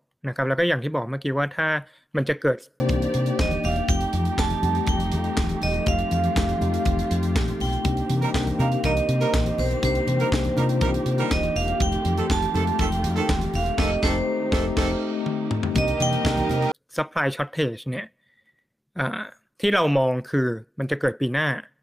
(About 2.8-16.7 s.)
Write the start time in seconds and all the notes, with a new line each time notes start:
Already playing: C3 D#3 A#3 D4 D#4 G4 C5 D5
2.89 C2, kick, closed hi-hat, high conga
3.02 closed hi-hat
3.14 C3, closed hi-hat, muted conga
3.26 closed hi-hat
3.39 D#1 D#5, kick, snare, clap, muted conga, high conga
3.51 closed hi-hat, high conga
3.64 E1 F5, open hi-hat, muted conga, low conga
3.76 closed hi-hat
3.88 F1 F3 A3 C4 D#4 G4 G5, kick, closed hi-hat, muted conga, low conga
4.01 closed hi-hat
4.13 F2, closed hi-hat, muted conga, high conga
4.25 closed hi-hat
4.37 F1 A3 C4 D#4 G4 A5, kick, snare, clap, muted conga
4.50 closed hi-hat, high conga
4.62 F2 G3 C4 D#4 G4, closed hi-hat, muted conga, low conga
4.68 A3
4.75 closed hi-hat
4.87 F1 G5, kick, closed hi-hat, muted conga, high conga
5.00 closed hi-hat
5.12 F2, closed hi-hat, muted conga
5.24 closed hi-hat
5.37 D#1, kick, snare, clap, high conga
5.49 closed hi-hat, high conga
5.62 E1 D#5, open hi-hat, low conga
5.74 closed hi-hat
5.86 F1 A3 C4 D#4 F4 G4 F5, kick, closed hi-hat, muted conga, low conga
5.99 closed hi-hat
6.11 F2 F5, closed hi-hat, muted conga, high conga
6.24 closed hi-hat
6.36 F1 A3 C4 D#4 G4, kick, snare, clap
6.49 closed hi-hat, high conga
6.60 F2 A3 C4 D#4 G4, closed hi-hat, low conga
6.74 closed hi-hat
6.85 F1, kick, closed hi-hat, muted conga, high conga
6.99 closed hi-hat
7.11 F2, closed hi-hat, high conga
7.23 closed hi-hat
7.36 A#1, kick, snare, clap, muted conga, high conga
7.48 closed hi-hat, high conga
7.60 B1 G5, open hi-hat, muted conga, low conga
7.73 closed hi-hat
7.84 C2 D#3 A#3 C4 D4 D#4 G4, kick, closed hi-hat, muted conga, low conga
7.97 closed hi-hat
8.09 C3, closed hi-hat, muted conga, high conga
8.22 G3 D#4 A#4, closed hi-hat
8.34 C2 A#3 D4 D#4 A#4, kick, snare, clap
8.47 closed hi-hat, high conga
8.58 C3 G3 A#3 C4 D#4 G4 A#4 F5, closed hi-hat, low conga
8.72 closed hi-hat
8.84 C2 G3 D#4 A#4 D#5, kick, closed hi-hat, high conga
8.97 closed hi-hat
9.09 C3, closed hi-hat
9.21 G3 D#4 A#4, closed hi-hat
9.33 A#1, kick, snare, clap, muted conga, high conga
9.46 closed hi-hat, high conga
9.58 B1 C5, open hi-hat, low conga
9.71 closed hi-hat
9.82 C2 A#3 D4 D#4 G4 C5, kick, closed hi-hat, low conga
9.95 closed hi-hat
10.07 C3, closed hi-hat, high conga
10.20 G3 D#4 A#4, closed hi-hat
10.31 C2 A#3 D4 D#4 G4, kick, snare, clap, muted conga
10.44 closed hi-hat, high conga
10.56 C3 G3 A#3 D4 D#4 F4 A#4, closed hi-hat, low conga
10.69 closed hi-hat
10.81 C2 G3 D#4 A#4, kick, closed hi-hat, muted conga, high conga
10.94 closed hi-hat
11.06 C3, closed hi-hat, muted conga
11.18 G3 D#4 A#4, closed hi-hat
11.31 D#1 D#5, kick, snare, clap, high conga
11.43 closed hi-hat, high conga
11.56 E1 F5, open hi-hat, muted conga, low conga
11.68 closed hi-hat
11.79 F1 G3 A3 C4 D#4 F4 G4 G5, kick, closed hi-hat, low conga
11.86 A3
11.92 closed hi-hat
12.05 F2, closed hi-hat, muted conga, high conga
12.17 D#3 C4 A4, closed hi-hat
12.29 F1 A3 C4 D#4 G4 A5, kick, snare, clap
12.42 closed hi-hat, high conga
12.54 F2 D#3 G#3 C4 D#4 G4 A4, closed hi-hat, muted conga, low conga
12.60 A3
12.67 closed hi-hat
12.79 F1 D#3 C4 A4 G5, kick, closed hi-hat, muted conga, high conga
12.92 closed hi-hat
13.04 F2, closed hi-hat, muted conga
13.16 D#3 C4 A4, closed hi-hat
13.29 D#1, kick, snare, clap, muted conga, high conga
13.41 closed hi-hat, high conga
13.53 E1 F5, open hi-hat, low conga
13.66 closed hi-hat
13.77 F1 D#3 A3 C4 D#4 G4 A4 D#5, kick, snare, crash
14.02 F1 D#3 A3 C4 D#4 G4 A4 C5, kick, snare
14.51 F1 D#3 A3 C4 D#4 G4 A4, kick, snare
14.76 F1 D#3 A3 C4 D#4 G4 A4, kick, snare, crash
15.26 high tom
15.51 mid tom
15.63 floor tom
15.74 C2 D#3 G3 A#3 C4 D4 D#4 G4 A#4 D#5, kick, closed hi-hat, muted conga, low conga
15.88 closed hi-hat
15.99 C3 A#3 C4 D#4 G4 G5, closed hi-hat, high conga
16.13 closed hi-hat
16.25 C2, kick, snare, clap
16.37 closed hi-hat, high conga
16.49 C3, closed hi-hat, muted conga, low conga
16.62 closed hi-hat